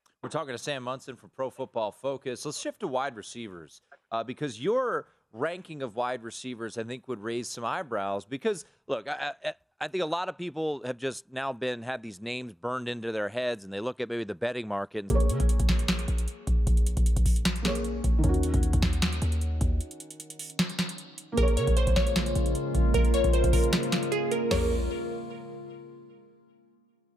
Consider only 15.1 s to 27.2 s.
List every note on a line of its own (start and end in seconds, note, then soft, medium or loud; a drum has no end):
15.10 15.31 A#1 loud
15.10 17.58 A#3 medium
15.10 17.61 G#4 medium
15.10 kick loud
15.15 17.63 C#5 medium
15.20 closed hi-hat medium
15.29 15.39 C#3 loud
15.29 closed hi-hat medium
15.40 15.59 A#1 loud
15.40 kick loud
15.40 closed hi-hat medium
15.49 closed hi-hat medium
15.59 16.06 A#1 loud
15.59 kick medium
15.59 closed hi-hat medium
15.69 kick loud
15.69 snare loud
15.79 closed hi-hat medium
15.88 snare loud
15.88 closed hi-hat medium
15.99 closed hi-hat medium
16.08 16.27 A#1 loud
16.08 closed hi-hat medium
16.18 closed hi-hat medium
16.28 closed hi-hat medium
16.47 16.66 A#1 loud
16.47 kick medium
16.47 closed hi-hat medium
16.67 16.96 A#1 loud
16.67 kick loud
16.67 closed hi-hat medium
16.77 closed hi-hat medium
16.86 closed hi-hat medium
16.97 17.16 A#1 loud
16.97 kick loud
16.97 closed hi-hat medium
17.06 closed hi-hat medium
17.16 18.01 A#1 loud
17.16 kick medium
17.16 closed hi-hat medium
17.26 kick loud
17.26 open hi-hat medium
17.36 closed hi-hat medium
17.45 snare loud
17.45 closed hi-hat medium
17.56 closed hi-hat medium
17.62 18.22 A#3 medium
17.62 18.24 G#4 soft
17.62 snare loud
17.62 closed hi-hat medium
17.67 18.25 C#5 medium
17.75 closed hi-hat medium
17.84 closed hi-hat medium
18.04 18.23 A#1 loud
18.04 kick loud
18.04 closed hi-hat medium
18.18 21.31 D#3 medium
18.24 18.52 D#2 loud
18.24 21.33 C#4 medium
18.24 kick loud
18.24 closed hi-hat medium
18.29 21.36 F#4 medium
18.34 closed hi-hat medium
18.43 closed hi-hat medium
18.54 18.73 D#2 loud
18.54 kick loud
18.54 closed hi-hat medium
18.63 closed hi-hat medium
18.73 18.82 D#2 loud
18.73 kick medium
18.73 closed hi-hat medium
18.82 19.20 D#2 loud
18.82 kick loud
18.82 snare loud
18.93 closed hi-hat medium
19.02 snare loud
19.02 closed hi-hat medium
19.12 closed hi-hat medium
19.22 19.59 D#2 loud
19.22 closed hi-hat medium
19.32 closed hi-hat medium
19.41 closed hi-hat medium
19.61 19.80 D#2 loud
19.61 kick medium
19.61 closed hi-hat medium
19.81 closed hi-hat medium
19.91 closed hi-hat medium
20.00 closed hi-hat medium
20.11 closed hi-hat medium
20.20 closed hi-hat medium
20.30 closed hi-hat medium
20.39 open hi-hat medium
20.50 closed hi-hat medium
20.59 snare loud
20.59 closed hi-hat medium
20.69 closed hi-hat medium
20.79 snare loud
20.79 closed hi-hat medium
20.89 closed hi-hat medium
20.98 closed hi-hat medium
21.18 closed hi-hat medium
21.32 24.44 A#3 medium
21.37 21.58 A#1 loud
21.37 24.48 C#3 medium
21.37 24.48 G#3 medium
21.37 24.48 A#3 medium
21.37 24.48 F4 medium
21.37 24.47 G#4 medium
21.37 21.52 A#4 loud
21.37 kick loud
21.37 closed hi-hat medium
21.43 24.50 C#5 medium
21.48 closed hi-hat medium
21.57 21.67 C#3 loud
21.57 21.72 C#5 medium
21.57 closed hi-hat medium
21.67 21.86 A#1 loud
21.67 kick loud
21.67 closed hi-hat medium
21.77 21.92 C5 medium
21.77 closed hi-hat medium
21.87 22.34 A#1 loud
21.87 kick medium
21.87 closed hi-hat medium
21.96 22.90 C#5 medium
21.96 kick loud
21.96 snare loud
22.07 closed hi-hat medium
22.16 snare loud
22.16 closed hi-hat medium
22.26 closed hi-hat medium
22.35 22.54 A#1 loud
22.35 closed hi-hat medium
22.46 closed hi-hat medium
22.55 closed hi-hat medium
22.75 22.93 A#1 loud
22.75 kick medium
22.75 closed hi-hat medium
22.94 23.23 A#1 loud
22.94 23.09 A#4 medium
22.94 kick loud
22.94 closed hi-hat medium
23.05 closed hi-hat medium
23.14 23.29 C#5 medium
23.14 closed hi-hat medium
23.24 23.43 A#1 loud
23.24 kick loud
23.24 closed hi-hat medium
23.33 23.48 C5 medium
23.33 closed hi-hat medium
23.44 23.72 A#1 loud
23.44 kick medium
23.44 closed hi-hat medium
23.53 24.08 A#4 medium
23.53 kick loud
23.53 open hi-hat medium
23.64 closed hi-hat medium
23.73 snare loud
23.73 closed hi-hat medium
23.83 closed hi-hat medium
23.92 snare loud
23.92 closed hi-hat medium
24.03 closed hi-hat medium
24.12 24.27 G#4 medium
24.12 closed hi-hat medium
24.31 24.46 A#4 medium
24.31 closed hi-hat medium
24.51 24.88 A#1 loud
24.51 24.69 A#3 medium
24.51 24.69 G#4 medium
24.51 24.69 A#4 medium
24.51 24.69 C#5 loud
24.51 snare loud
24.51 floor tom loud
24.51 crash medium